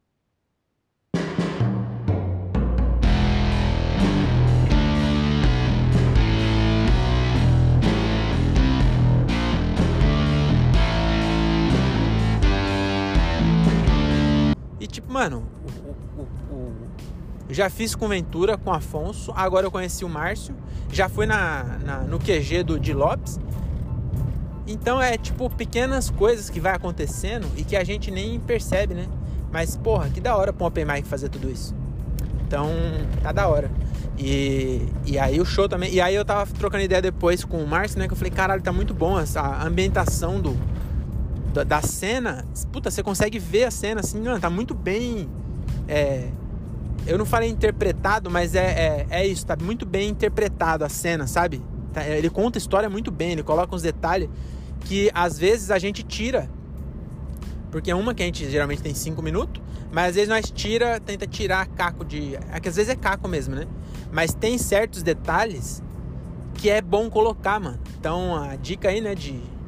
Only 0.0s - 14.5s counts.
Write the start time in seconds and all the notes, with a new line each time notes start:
1.14 snare
1.38 snare
1.60 high tom
2.08 mid tom
2.55 floor tom
2.78 floor tom
3.02 E1 E2 B2 E3, kick, open hi-hat
3.52 open hi-hat
3.98 G1 G2 D3, open hi-hat
4.03 snare
4.22 E1 E2 B2
4.47 open hi-hat
4.70 D2 D3 A3 D4, kick
4.95 open hi-hat
5.43 B1 B2 F#3, kick, open hi-hat
5.67 E1 E2 B2
5.92 snare, open hi-hat
6.15 A1 A2 E3 A3, kick
6.39 open hi-hat
6.87 B1 B2 F#3 B3, kick, open hi-hat
7.35 E1 E2 B2, open hi-hat
7.82 A1 A2 E3 A3, open hi-hat
7.86 snare
8.31 E1 E2 B2, open hi-hat
8.56 C2 C3 G3, kick
8.80 E1 E2 B2, kick, open hi-hat
9.28 A#1 A#2 F3, open hi-hat
9.51 E1 E2 B2
9.76 E1 E2 B2, snare, open hi-hat
10.01 D2 D3 A3 D4, kick
10.26 open hi-hat
10.48 E1 E2 B2
10.74 A1 A2 E3 A3, kick, open hi-hat
11.22 open hi-hat
11.70 C2 C3 G3, snare, open hi-hat
11.93 A1 A2 E3
12.19 open hi-hat
12.42 G2 G3 D4 G4, kick
12.67 open hi-hat
13.15 E2 E3 B3, kick, open hi-hat
13.39 A1 A2 E3
13.64 snare, open hi-hat
13.87 D2 D3 A3 D4, kick
14.11 open hi-hat